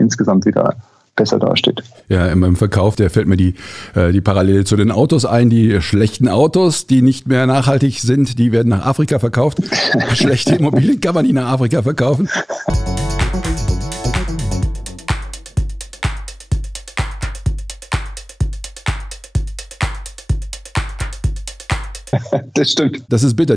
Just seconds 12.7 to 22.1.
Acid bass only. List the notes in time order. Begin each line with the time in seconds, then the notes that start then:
12.74 F#2
12.86 F#2
12.97 E3
13.10 F#3
13.21 B2
13.33 F#3
13.44 E3
13.57 F#2
13.68 F#2
13.80 E3
13.92 F#3
14.04 B2
14.15 F#3
14.28 E3
14.39 F#2
14.51 F#2